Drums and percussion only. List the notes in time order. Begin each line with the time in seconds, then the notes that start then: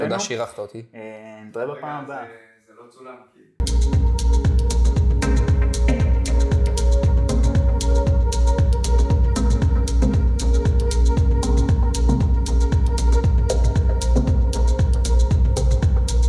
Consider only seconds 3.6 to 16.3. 3.67 closed hi-hat, shaker
3.81 shaker
3.93 kick, shaker
4.19 closed hi-hat, shaker
4.33 shaker
4.45 kick, shaker
4.59 closed hi-hat
4.71 closed hi-hat, low bongo, shaker
4.85 low bongo, shaker
4.96 kick, shaker
5.11 mid tom
5.22 closed hi-hat, shaker
5.36 mid tom, shaker
5.48 kick, shaker
5.74 closed hi-hat, shaker
5.88 shaker
6.00 kick, shaker
6.26 closed hi-hat, shaker
6.40 shaker
6.52 kick, shaker
6.66 closed hi-hat
6.78 closed hi-hat, shaker
6.92 shaker
7.03 kick, shaker
7.18 mid tom
7.29 closed hi-hat, shaker
7.43 mid tom, shaker
7.55 kick, shaker
7.81 closed hi-hat, shaker
7.95 shaker
8.07 kick, shaker
8.33 closed hi-hat, shaker
8.47 shaker
8.58 kick, shaker
8.73 closed hi-hat
8.84 closed hi-hat, low bongo, shaker
8.99 low bongo, shaker
9.10 kick, shaker
9.24 mid tom
9.36 closed hi-hat, shaker
9.50 mid tom, shaker
9.62 kick, shaker
9.88 closed hi-hat, shaker
10.02 shaker
10.14 kick, shaker
10.40 closed hi-hat, shaker
10.54 shaker
10.65 kick, shaker
10.80 closed hi-hat
10.91 closed hi-hat, shaker
11.06 shaker
11.17 kick, shaker
11.31 mid tom
11.43 closed hi-hat, shaker
11.57 mid tom, shaker
11.69 kick, shaker
11.95 closed hi-hat, shaker
12.09 shaker
12.21 kick, shaker
12.46 closed hi-hat, shaker
12.61 shaker
12.72 kick, shaker
12.86 closed hi-hat
12.98 closed hi-hat, low bongo, shaker
13.12 low bongo, shaker
13.24 kick, shaker
13.38 mid tom
13.50 closed hi-hat, shaker
13.64 mid tom, shaker
13.76 kick, shaker
14.02 closed hi-hat, shaker
14.16 shaker
14.27 kick, shaker
14.53 closed hi-hat, shaker
14.68 shaker
14.79 kick, shaker
14.93 closed hi-hat
15.05 closed hi-hat, low bongo, shaker
15.19 shaker
15.31 kick, shaker
15.45 mid tom
15.57 closed hi-hat, shaker
15.71 mid tom, shaker
15.83 kick, shaker
16.09 closed hi-hat, shaker
16.23 shaker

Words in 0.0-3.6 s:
תודה שאירחת אותי. אה, נתראה בפעם הבאה. זה לא צולם, כי...